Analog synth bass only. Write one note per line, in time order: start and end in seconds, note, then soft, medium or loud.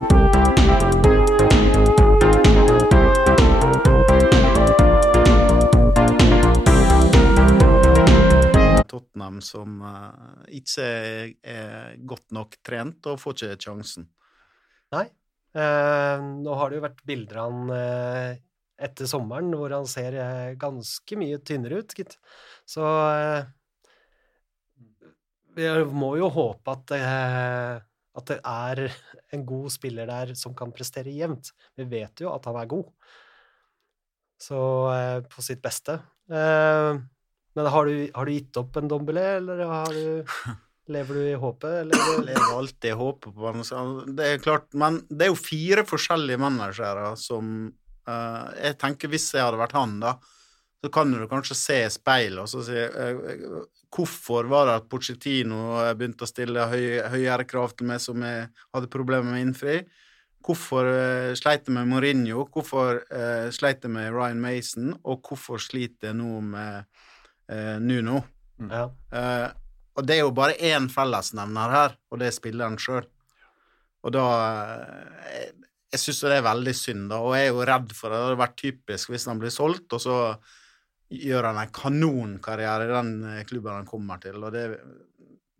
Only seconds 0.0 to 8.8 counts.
0.10 0.27 C2 loud
0.34 0.50 C2 loud
0.57 0.73 C2 loud
0.80 1.05 F1 medium
1.04 1.20 G#1 loud
1.39 1.47 G#1 medium
1.51 1.67 G#1 loud
1.74 1.91 G#1 medium
1.98 2.14 G#1 loud
2.21 2.37 G#1 loud
2.44 2.61 G#1 loud
2.68 2.84 A#1 medium
2.91 3.08 C2 loud
3.26 3.35 C2 loud
3.38 3.55 C2 medium
3.62 3.78 C2 medium
3.85 4.02 C2 loud
4.08 4.25 C2 loud
4.32 4.48 C2 loud
4.55 4.72 A1 medium
4.79 4.95 A#1 loud
5.14 5.22 A#1 loud
5.26 5.42 A#1 medium
5.49 5.66 A#1 medium
5.73 5.89 A#1 loud
5.96 6.12 A#1 medium
6.19 6.36 A#1 loud
6.43 6.59 A#1 medium
6.66 6.83 C2 loud
6.90 7.06 C2 loud
7.13 7.30 C2 loud
7.37 7.53 C2 medium
7.60 7.77 C2 loud
7.84 8.00 C2 loud
8.07 8.23 C2 loud
8.30 8.47 C2 medium
8.54 8.70 G#1 loud
8.77 8.83 G#1 medium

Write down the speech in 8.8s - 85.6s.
Tottenham, som uh, ikke er, er godt nok trent og får ikke sjansen. Nei. Eh, nå har det jo vært bilder av han eh, etter sommeren hvor han ser eh, ganske mye tynnere ut, gitt. Så eh, vi må jo håpe at, eh, at det er en god spiller der som kan prestere jevnt. Vi vet jo at han er god, så eh, på sitt beste. Eh, men har du, har du gitt opp en Dombelé, eller har du, lever du i håpet, eller? Jeg lever alltid i håpet på så Det er klart, men det er jo fire forskjellige managere som uh, Jeg tenker hvis jeg hadde vært han, da, så kan du kanskje se i speilet og så si eh, Hvorfor var det at Pochettino eh, begynte å stille høy, høyere krav til meg som jeg hadde problemer med å innfri? Hvorfor uh, sleit jeg med Mourinho? Hvorfor uh, sleit jeg med Ryan Mason? Og hvorfor sliter jeg nå med eh, Nuno? Ja. Eh, og det er jo bare én fellesnevner her, og det er spilleren sjøl. Og da eh, Jeg, jeg syns det er veldig synd, da, og jeg er jo redd for det. Det hadde vært typisk hvis han blir solgt, og så gjør han en kanonkarriere i den eh, klubben han kommer til, og det